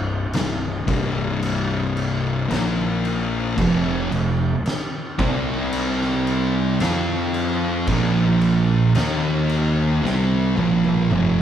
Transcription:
Already playing: picked electric bass C1, distorted electric guitar C2 G2
0.33 picked electric bass C1, distorted electric guitar C2 G2, snare, crash
0.87 picked electric bass C1, distorted electric guitar C2 G2 C3, kick, crash
1.43 crash
1.97 crash
2.49 picked electric bass A#1, distorted electric guitar A#2 F3 A#3, snare, crash
3.05 crash
3.56 picked electric bass F1, distorted electric guitar F2 C3 F3, kick, crash
4.10 picked electric bass F1, distorted electric guitar F2 C3, crash
4.66 snare, crash
5.18 picked electric bass C2, distorted electric guitar C3 G3 C4, kick, crash
5.73 crash
6.01 snare
6.27 crash
6.80 picked electric bass F2, distorted electric guitar F3 C4 F4, snare, crash
7.34 crash
7.87 picked electric bass A#1, distorted electric guitar A#2 F3 A#3, kick, crash
8.41 crash
8.95 picked electric bass D#2, distorted electric guitar D#3 A#3 D#4, snare, crash
9.49 crash
10.03 picked electric bass C2, distorted electric guitar C3 G3 C4, snare
10.56 picked electric bass A#1, distorted electric guitar A#2 F3 A#3, high tom
10.84 high tom
11.11 picked electric bass F1, distorted electric guitar F2 C3 F3, mid tom

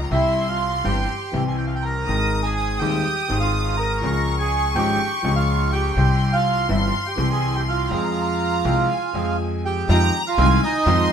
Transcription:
Already playing: violin section A#5
0.11 upright bass C2, grand piano C2 C3 G3 C4 G4, bandoneon E4 E5, violin section C6
0.48 bandoneon F4 F5
0.84 upright bass G1, grand piano G1 G2 E3 G3 C4 G4, bandoneon G4 G5
1.32 upright bass C2, grand piano C2 C3 E3 G3 C4
1.36 grand piano G4
1.48 bandoneon G#5
1.58 bandoneon G5
1.66 bandoneon F5
1.75 bandoneon G5
1.82 bandoneon A#4 A#5
2.06 upright bass G#1, grand piano G#1 G#2 D#3 G#3 C4, violin section D#6
2.10 grand piano G#4
2.43 bandoneon G#4 G#5
2.56 violin section D#6
2.79 grand piano D#1 D#2 D#3 G#3 C4 G#4, upright bass D#2, bandoneon G4 G5
3.28 upright bass G#1, grand piano G#1 G#2 D#3 G#3 C4 G#4
3.40 bandoneon F4 F5
3.77 bandoneon A#4 A#5
4.01 upright bass C#2, grand piano C#2 C#3 F3 G#3 C#4, violin section C#6
4.05 grand piano G#4
4.39 bandoneon G#4 G#5
4.75 upright bass G#1, grand piano G#1 G#2 F3 G#3 C#4 G#4, bandoneon G4 G5
5.22 upright bass C#2, grand piano C#2 C#3 F3 G#3 C#4
5.27 grand piano G#4
5.36 bandoneon F4 F5
5.72 bandoneon G4 G5
5.96 upright bass C2, grand piano C2 C3 G3 C4 G4, violin section C6
6.33 bandoneon F4 F5
6.69 grand piano G1 G2 E3 G3 C4 G4, upright bass G1, bandoneon E4 E5
6.82 bandoneon F4 F5
7.06 bandoneon G4 G5
7.16 upright bass C2, grand piano C2 C3 E3 G3 C4
7.20 grand piano G4
7.31 bandoneon G#4 G#5
7.56 bandoneon G4 G5
7.68 bandoneon F4 F5
7.90 grand piano F2 F3 G#3 C4 G#4, upright bass F2, violin section A#5
8.65 upright bass C2, grand piano C2 C3 F3 G#3 C4 G#4
8.90 violin section G#5
9.13 upright bass F2, grand piano F2 F3 G#3 C4
9.17 grand piano G#4
9.65 bandoneon G4 G5
9.89 upright bass F2, grand piano F2 D#3 F3 G#3 C4 F4, string section G#3 D#4 F4, violin section A#5
10.27 bandoneon F4 F5
10.38 upright bass C2, grand piano C2 C3 D#3 G#3 C4 F4, string section G#3 D#4 F4, violin section G#5
10.64 bandoneon D#4 D#5
10.86 upright bass F2, grand piano F2 D#3 F3 G#3 C4 F4, string section G#3 D#4 F4, violin section C6

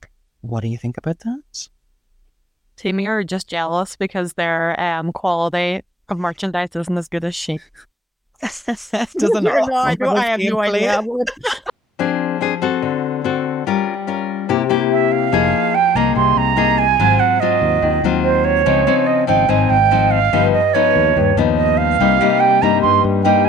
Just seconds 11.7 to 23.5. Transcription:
11.99 nylon-string guitar F3 C4 D4 G#4
12.41 nylon-string guitar C4 D4 G#4
12.62 nylon-string guitar C4 F#4 A4
12.82 nylon-string guitar D3
13.24 nylon-string guitar C4 F#4 A4
13.67 nylon-string guitar G3 C#4 F4 A#4
14.07 nylon-string guitar C#4 F4 A#4
14.49 nylon-string guitar C3 A#3 E4 G4
14.69 nylon-string guitar A#3 E4 G4
14.91 flute E5
15.12 flute F5
15.32 fingered electric bass F1, nylon-string guitar F3 A#3 D#4 G#4
15.74 flute G5
15.95 fingered electric bass C2, nylon-string guitar A#3 D#4 G#4, flute A#5
16.15 fingered electric bass C2, nylon-string guitar C3, flute C6
16.36 fingered electric bass C2, flute A#5
16.56 nylon-string guitar A#3 D#4 G#4
16.78 flute G#5
16.99 fingered electric bass G#1, nylon-string guitar G#2 F#3 C4 F4
17.19 flute F#5
17.40 nylon-string guitar F#3 C4 F4, flute D#5
17.62 fingered electric bass D#2
17.82 fingered electric bass D#2, nylon-string guitar D#3
18.04 fingered electric bass D#2, nylon-string guitar F#3 C4 F4
18.24 flute C5
18.44 flute C#5
18.66 fingered electric bass C#2, nylon-string guitar C#3 F3 C4 D#4
18.87 nylon-string guitar F3 C4 D#4
19.06 flute D#5
19.27 fingered electric bass G#1, nylon-string guitar F3 C4 D#4, flute G5
19.48 fingered electric bass G#1, nylon-string guitar G#2 F3 C4 D#4, flute G#5
19.69 fingered electric bass G#1, flute G5
19.91 nylon-string guitar F3 C4 D#4
20.10 flute F5
20.33 fingered electric bass G1, nylon-string guitar G2 F3 B3 D#4
20.52 flute D#5
20.73 nylon-string guitar F3 B3 D#4, flute C#5
20.96 fingered electric bass D#2
21.16 fingered electric bass D#2, nylon-string guitar G2
21.37 fingered electric bass D#2, nylon-string guitar F3 B3 D#4
21.55 flute D#5
21.77 flute F5
21.99 fingered electric bass C2, nylon-string guitar C3 G3 A#3 D#4
22.21 nylon-string guitar G3 A#3 D#4
22.40 flute G5
22.62 fingered electric bass G2, nylon-string guitar G3 A#3 D#4, flute A#5
22.81 nylon-string guitar G2, fingered electric bass G2, flute C6
23.04 fingered electric bass G2
23.23 nylon-string guitar G3 A#3 D#4, flute G5
23.44 flute G#5

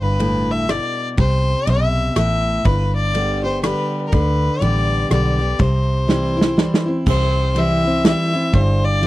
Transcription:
Already playing: fingered electric bass G1, steel-string acoustic guitar G2
0.03 fiddle B4
0.20 steel-string acoustic guitar A2, ride
0.51 fiddle E5
0.69 steel-string acoustic guitar B2, fiddle D5, cross-stick, ride
1.17 fingered electric bass C2, steel-string acoustic guitar C3, fiddle C5, kick, ride
1.67 fingered electric bass B1, steel-string acoustic guitar B2, fiddle E5, ride
2.16 fingered electric bass A1, steel-string acoustic guitar A2, fiddle E5, cross-stick, ride
2.65 fingered electric bass G1, steel-string acoustic guitar G2, fiddle B4, kick, ride
2.96 fiddle D5
3.14 steel-string acoustic guitar D3 G3 B3 G4, ride
3.44 steel-string acoustic guitar B3 G4, fiddle C5
3.63 steel-string acoustic guitar D3 G3 B3 G4, fiddle B4, cross-stick, ride
4.07 fiddle A#4
4.12 fingered electric bass D2, steel-string acoustic guitar D3, fiddle B4, kick, ride
4.60 fingered electric bass A1, steel-string acoustic guitar D3 G3 B3 G4, fiddle D5, ride
5.09 fingered electric bass B1, steel-string acoustic guitar D3 G3 B3 G4, fiddle D5, cross-stick, ride
5.39 steel-string acoustic guitar B3 G4
5.59 fingered electric bass C2, steel-string acoustic guitar C3, fiddle C5, kick, ride
6.07 steel-string acoustic guitar E3 G3 C4 E4, snare
6.37 steel-string acoustic guitar C4 E4
6.41 snare
6.57 steel-string acoustic guitar E3 G3 C4 E4, snare
6.74 snare
6.86 steel-string acoustic guitar C4 E4
7.06 fingered electric bass C2, steel-string acoustic guitar C3, fiddle C5, kick, crash
7.55 steel-string acoustic guitar E3 G3 C4 E4, ride
7.59 fiddle E5
7.84 steel-string acoustic guitar C4 E4
8.04 steel-string acoustic guitar E3 G3 C4 E4, fiddle E5, snare, ride
8.33 steel-string acoustic guitar C4 E4
8.53 fingered electric bass G1, steel-string acoustic guitar G2, fiddle C5, kick, ride
8.85 fiddle D5
9.02 steel-string acoustic guitar E3 G3, ride

